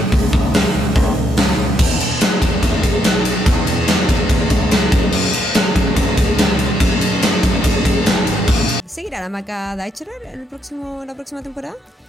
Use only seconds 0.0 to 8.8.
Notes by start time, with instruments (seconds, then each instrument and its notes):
0.12 fingered electric bass C#2, kick, open hi-hat
0.33 kick
0.54 snare, open hi-hat
0.75 fingered electric bass C#2
0.96 fingered electric bass C#2, kick, open hi-hat
1.17 fingered electric bass C#2
1.37 snare, open hi-hat
1.57 fingered electric bass C#2
1.79 fingered electric bass E2, kick, crash
2.00 ride
2.21 snare, ride
2.42 fingered electric bass E2, kick, ride
2.62 fingered electric bass E2, kick, ride
2.83 fingered electric bass B1, kick, ride
3.04 snare, ride
3.25 ride
3.46 fingered electric bass E2, kick, ride
3.67 ride
3.88 snare, ride
4.09 fingered electric bass E2, kick, ride
4.29 fingered electric bass E2, kick, ride
4.50 fingered electric bass C#2, kick, ride
4.71 snare, ride
4.92 fingered electric bass F#2, kick, ride
5.12 fingered electric bass F#2, crash
5.33 ride
5.55 snare, ride
5.76 fingered electric bass F#2, kick, ride
5.96 fingered electric bass F#2, kick, ride
6.17 fingered electric bass C#2, kick, ride
6.38 snare, ride
6.59 ride
6.80 fingered electric bass F#2, kick, ride
7.01 ride
7.22 snare, ride
7.43 fingered electric bass F#2, kick, ride
7.64 fingered electric bass F#2, kick, ride
7.85 fingered electric bass F#2, kick, ride
8.06 fingered electric bass F#1, snare, ride
8.27 fingered electric bass G#1, ride
8.48 fingered electric bass A1, kick, crash
8.69 ride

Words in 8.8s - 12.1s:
¿Seguirá la Maca Deicherer el próximo, la próxima temporada?